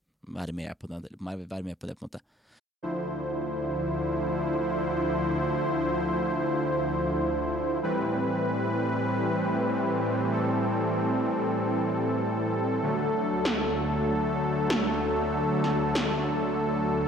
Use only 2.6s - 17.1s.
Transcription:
2.83 7.79 D2 medium
2.83 7.79 D3 medium
2.83 7.79 F3 medium
2.83 7.79 E4 medium
2.83 7.79 C5 medium
7.83 12.79 A2 medium
7.83 12.79 E3 medium
7.83 12.79 G3 medium
7.83 12.79 C4 medium
7.83 10.30 B4 medium
10.32 17.08 A4 medium
12.83 17.08 D2 medium
12.83 17.08 D3 medium
12.83 17.08 F#3 medium
12.83 17.08 A3 medium
13.45 snare loud
14.70 snare loud
15.64 snare soft
15.95 snare loud

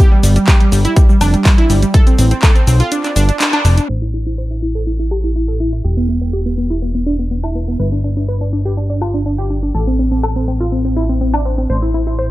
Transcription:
0.12 0.19 G3 medium
0.23 0.38 G1 loud
0.23 0.31 G3 medium
0.23 open hi-hat loud
0.23 shaker medium
0.36 0.43 G3 medium
0.36 closed hi-hat medium
0.36 shaker soft
0.47 0.55 G4 loud
0.47 kick loud
0.47 clap loud
0.47 closed hi-hat medium
0.47 shaker soft
0.60 0.67 G3 medium
0.60 closed hi-hat soft
0.72 0.87 G1 loud
0.72 0.80 G3 medium
0.72 open hi-hat medium
0.72 shaker medium
0.85 0.92 E4 medium
0.85 closed hi-hat medium
0.85 shaker soft
0.96 1.04 G3 medium
0.96 kick loud
0.96 closed hi-hat medium
0.96 shaker soft
1.09 1.16 G3 medium
1.09 shaker soft
1.21 1.36 F1 loud
1.21 1.29 D4 medium
1.21 open hi-hat loud
1.21 high woodblock medium
1.21 shaker medium
1.34 1.41 G3 medium
1.34 closed hi-hat medium
1.34 shaker soft
1.45 1.53 G3 medium
1.45 kick loud
1.45 clap loud
1.45 closed hi-hat medium
1.45 shaker soft
1.58 1.65 E4 loud
1.58 closed hi-hat soft
1.70 1.85 G1 medium
1.70 1.77 G3 medium
1.70 open hi-hat medium
1.70 shaker medium
1.82 1.89 G3 medium
1.82 closed hi-hat medium
1.82 shaker soft
1.94 2.02 A4 loud
1.94 kick loud
1.94 closed hi-hat medium
1.94 shaker soft
2.07 2.14 C4 medium
2.07 closed hi-hat soft
2.07 shaker soft
2.19 2.34 A1 loud
2.19 2.26 C4 medium
2.19 open hi-hat loud
2.19 shaker medium
2.31 2.38 C4 medium
2.31 closed hi-hat medium
2.31 shaker soft
2.43 2.50 A4 loud
2.43 kick loud
2.43 clap loud
2.43 closed hi-hat medium
2.43 high woodblock medium
2.43 shaker soft
2.56 2.63 C4 medium
2.56 closed hi-hat soft
2.56 shaker soft
2.67 2.82 B1 loud
2.67 2.75 C4 medium
2.67 open hi-hat medium
2.67 shaker medium
2.80 2.87 F4 medium
2.80 closed hi-hat medium
2.80 shaker soft
2.92 2.99 D4 medium
2.92 closed hi-hat medium
2.92 shaker soft
3.04 3.11 D4 medium
3.04 clap soft
3.04 closed hi-hat soft
3.04 shaker soft
3.16 3.31 G1 loud
3.16 3.24 D4 medium
3.16 open hi-hat loud
3.16 shaker medium
3.29 3.36 D4 medium
3.29 closed hi-hat medium
3.29 shaker soft
3.40 3.48 D4 medium
3.40 clap loud
3.40 closed hi-hat medium
3.40 shaker soft
3.53 3.60 D4 loud
3.53 closed hi-hat soft
3.53 high woodblock medium
3.65 3.80 F1 medium
3.65 3.72 D4 medium
3.65 open hi-hat medium
3.65 shaker medium
3.78 3.85 D4 medium
3.78 closed hi-hat medium
3.78 shaker soft
3.89 5.82 A1 medium
3.89 3.97 C5 medium
4.02 4.09 E4 medium
4.14 4.21 E4 medium
4.26 4.33 E4 medium
4.38 4.46 C5 medium
4.51 4.58 E4 medium
4.62 4.70 E4 medium
4.75 4.82 A4 medium
4.87 4.94 E4 medium
4.99 5.06 E4 medium
5.11 5.19 G4 loud
5.11 high woodblock medium
5.24 5.31 E4 medium
5.36 5.43 E4 medium
5.48 5.55 A4 medium
5.60 5.68 E4 medium
5.73 5.80 E4 medium
5.84 7.77 E1 medium
5.84 5.92 G4 medium
5.97 6.04 B3 medium
6.09 6.16 B3 medium
6.21 6.28 B3 medium
6.33 6.41 G4 medium
6.46 6.53 B3 medium
6.58 6.65 B3 medium
6.70 6.77 E4 medium
6.82 6.90 B3 medium
6.95 7.02 B3 medium
7.06 7.14 D4 medium
7.19 7.26 B3 medium
7.31 7.38 B3 medium
7.43 7.50 E4 medium
7.43 high woodblock medium
7.55 7.63 B3 medium
7.68 7.75 B3 medium
7.80 9.72 G1 medium
7.80 7.87 B4 medium
7.92 7.99 D4 medium
8.04 8.12 D4 medium
8.17 8.24 D4 medium
8.28 8.36 B4 medium
8.41 8.48 D4 medium
8.53 8.60 D4 medium
8.65 8.72 G4 medium
8.77 8.85 D4 medium
8.90 8.97 D4 medium
9.01 9.09 F4 loud
9.01 high woodblock medium
9.14 9.21 D4 medium
9.26 9.33 D4 medium
9.38 9.45 G4 loud
9.50 9.58 D4 medium
9.63 9.70 D4 medium
9.74 11.67 A1 medium
9.74 9.82 A4 medium
9.87 9.94 C4 medium
9.99 10.07 C4 medium
10.12 10.19 C4 medium
10.23 10.31 A4 loud
10.23 high woodblock medium
10.36 10.43 C4 medium
10.48 10.55 C4 medium
10.60 10.67 F4 medium
10.72 10.80 C4 medium
10.85 10.92 C4 medium
10.97 11.04 E4 medium
11.09 11.16 C4 medium
11.21 11.28 C4 medium
11.34 11.41 D4 medium
11.34 high woodblock medium
11.45 11.53 C4 medium
11.58 11.65 C4 medium
11.70 12.31 A1 medium
11.70 11.77 C5 loud
11.82 11.89 E4 medium
11.94 12.02 E4 medium
12.07 12.14 E4 medium
12.19 12.26 C5 medium

